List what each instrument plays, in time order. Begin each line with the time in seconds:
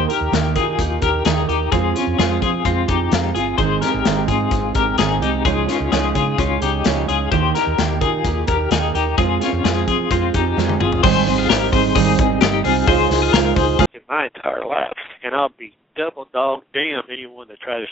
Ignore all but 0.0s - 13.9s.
0.08 steel-string acoustic guitar D#4 G4 A#4, closed hi-hat
0.21 fingered electric bass D#2
0.32 fingered electric bass D#2, steel-string acoustic guitar D#3 A#3 D#4 G4 A#4, snare, closed hi-hat
0.55 fingered electric bass D#3, steel-string acoustic guitar D#4 G4 A#4, clean electric guitar F4 G#4, kick, closed hi-hat
0.78 fingered electric bass D#2, steel-string acoustic guitar A#3 D#4 G4 A#4, kick, closed hi-hat
1.01 fingered electric bass D#2, steel-string acoustic guitar D#4 G4 A#4, kick, closed hi-hat
1.25 fingered electric bass D#2, steel-string acoustic guitar D#3 A#3 D#4 G4 A#4, clean electric guitar G#4, snare, closed hi-hat
1.48 fingered electric bass D#2, steel-string acoustic guitar D#4 G4 A#4, closed hi-hat
1.72 fingered electric bass F2, steel-string acoustic guitar F3 G#3 C4 F4 G#4, kick, closed hi-hat
1.95 steel-string acoustic guitar C4 F4 G#4, clean electric guitar C#4, closed hi-hat
2.07 fingered electric bass F2
2.18 fingered electric bass F2, steel-string acoustic guitar F3 G#3 C4 F4 G#4, snare, closed hi-hat
2.42 fingered electric bass F3, steel-string acoustic guitar C4 F4 G#4, kick, closed hi-hat
2.64 fingered electric bass F2, steel-string acoustic guitar G#3 C4 F4 G#4, kick, closed hi-hat
2.88 fingered electric bass F2, steel-string acoustic guitar C4 F4 G#4, clean electric guitar D#4 G4, kick, closed hi-hat
3.11 fingered electric bass F2, steel-string acoustic guitar F3 G#3 C4 F4 G#4, snare, closed hi-hat
3.34 fingered electric bass G1, steel-string acoustic guitar C4 F4 G#4, closed hi-hat
3.58 fingered electric bass G#1, steel-string acoustic guitar G#2 D#3 G#3 C4 D#4 G#4, clean electric guitar C5, kick, closed hi-hat
3.81 steel-string acoustic guitar G#3 C4 D#4 G#4, clean electric guitar G4 A#4, snare, closed hi-hat
3.94 fingered electric bass G#1
4.05 fingered electric bass G#1, steel-string acoustic guitar G#2 D#3 G#3 C4 D#4 G#4, snare, closed hi-hat
4.28 fingered electric bass G#2, steel-string acoustic guitar G#3 C4 D#4 G#4, clean electric guitar F4, kick, closed hi-hat
4.51 fingered electric bass G#1, steel-string acoustic guitar G#3 C4 D#4 G#4, kick, closed hi-hat
4.75 fingered electric bass G#1, steel-string acoustic guitar G#3 C4 D#4 G#4, clean electric guitar G4 A#4, kick, closed hi-hat
4.98 fingered electric bass G#1, steel-string acoustic guitar G#2 D#3 G#3 C4 D#4 G#4, snare, closed hi-hat
5.21 fingered electric bass C2, steel-string acoustic guitar G#3 C4 D#4 G#4, clean electric guitar G4, closed hi-hat
5.45 fingered electric bass C#2, steel-string acoustic guitar C#3 F3 G#3 C#4 D#4 G#4, clean electric guitar F4, kick, closed hi-hat
5.67 steel-string acoustic guitar G#3 C#4 D#4 G#4, clean electric guitar F4, snare, closed hi-hat
5.80 fingered electric bass C#2
5.91 fingered electric bass C#2, steel-string acoustic guitar C#3 F3 G#3 C#4 D#4 G#4, clean electric guitar F4, snare, closed hi-hat
6.14 fingered electric bass C#3, steel-string acoustic guitar G#3 C#4 D#4 G#4, clean electric guitar F4, kick, closed hi-hat
6.38 fingered electric bass C#2, steel-string acoustic guitar G#3 C#4 D#4 G#4, clean electric guitar F4, kick, closed hi-hat
6.61 fingered electric bass C#2, steel-string acoustic guitar G#3 C#4 D#4 G#4, clean electric guitar G4, closed hi-hat
6.84 fingered electric bass C#2, steel-string acoustic guitar C#3 F3 G#3 C#4 D#4 G#4, snare, closed hi-hat
7.07 fingered electric bass C#2, steel-string acoustic guitar G#3 C#4 D#4 G#4, clean electric guitar F4, closed hi-hat
7.31 fingered electric bass D#2, steel-string acoustic guitar D#3 A#3 D#4 G4 A#4, clean electric guitar C5, kick, closed hi-hat
7.54 steel-string acoustic guitar D#4 G4 A#4, snare, closed hi-hat
7.67 fingered electric bass D#2
7.78 fingered electric bass D#2, steel-string acoustic guitar D#3 A#3 D#4 G4 A#4, snare, closed hi-hat
8.01 fingered electric bass D#3, steel-string acoustic guitar D#4 G4 A#4, clean electric guitar F4 G#4, kick, closed hi-hat
8.24 fingered electric bass D#2, steel-string acoustic guitar A#3 D#4 G4 A#4, kick, closed hi-hat
8.47 fingered electric bass D#2, steel-string acoustic guitar D#4 G4 A#4, kick, closed hi-hat
8.70 fingered electric bass D#2, steel-string acoustic guitar D#3 A#3 D#4 G4 A#4, clean electric guitar G#4, snare, closed hi-hat
8.94 fingered electric bass D#2, steel-string acoustic guitar D#4 G4 A#4, closed hi-hat
9.17 fingered electric bass F2, steel-string acoustic guitar F3 G#3 C4 F4 G#4, kick, closed hi-hat
9.40 steel-string acoustic guitar C4 F4 G#4, clean electric guitar C#4, snare, closed hi-hat
9.53 fingered electric bass F2
9.63 fingered electric bass F2, steel-string acoustic guitar F3 G#3 C4 F4 G#4, snare, closed hi-hat
9.87 fingered electric bass F3, steel-string acoustic guitar C4 F4 G#4, kick, closed hi-hat
10.10 fingered electric bass F2, steel-string acoustic guitar G#3 C4 F4 G#4, kick, closed hi-hat
10.34 fingered electric bass F2, steel-string acoustic guitar C4 F4 G#4, clean electric guitar D#4 G4, kick, closed hi-hat
10.57 fingered electric bass F2, steel-string acoustic guitar F3 G#3 C4 F4 G#4, snare
10.69 high tom
10.80 fingered electric bass G1, steel-string acoustic guitar C4 F4 G#4, mid tom
10.92 floor tom
11.03 fingered electric bass G#1, steel-string acoustic guitar G#2 D#3 G3 C4 D#4 C5, clean electric guitar G#4, kick, crash
11.26 fingered electric bass G#1, steel-string acoustic guitar G3 C4 D#4 C5, hi-hat pedal, open hi-hat
11.38 clean electric guitar F4 G#4
11.48 fingered electric bass G#1, steel-string acoustic guitar G3 C4 D#4 C5, clean electric guitar G4 A#4, snare, hi-hat pedal, open hi-hat
11.72 fingered electric bass G#1, steel-string acoustic guitar G3 C4 D#4 C5, clean electric guitar G#4, kick, hi-hat pedal, open hi-hat
11.95 fingered electric bass G#1, steel-string acoustic guitar G#2 D#3 G3 C4 D#4 C5, clean electric guitar G#4, kick, hi-hat pedal, open hi-hat
12.18 fingered electric bass G#1, steel-string acoustic guitar G3 C4 D#4 C5, kick, hi-hat pedal, open hi-hat
12.41 fingered electric bass G1, steel-string acoustic guitar G3 C4 D#4, clean electric guitar G4, snare, hi-hat pedal, open hi-hat
12.45 steel-string acoustic guitar C5
12.64 fingered electric bass C2, steel-string acoustic guitar G3 C4 D#4 C5, clean electric guitar F4 G#4, hi-hat pedal, open hi-hat
12.87 fingered electric bass C#2, steel-string acoustic guitar C#3 G#3 D#4 F4 C5, clean electric guitar G#4, kick, hi-hat pedal, open hi-hat
13.10 fingered electric bass C#2, steel-string acoustic guitar D#4 F4 C5, snare, hi-hat pedal, open hi-hat
13.22 clean electric guitar F4 G#4
13.33 fingered electric bass C#2, steel-string acoustic guitar G#3 D#4 F4 C5, clean electric guitar A#4, snare, hi-hat pedal, open hi-hat
13.56 fingered electric bass C#2, steel-string acoustic guitar D#4 F4 C5, clean electric guitar G#4, kick, hi-hat pedal, open hi-hat
13.79 fingered electric bass C#2, steel-string acoustic guitar C#3 G#3 D#4 F4 C5, clean electric guitar G#4, kick, hi-hat pedal, open hi-hat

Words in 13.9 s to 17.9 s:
in my entire life, and I'll be double dog damn anyone that tries to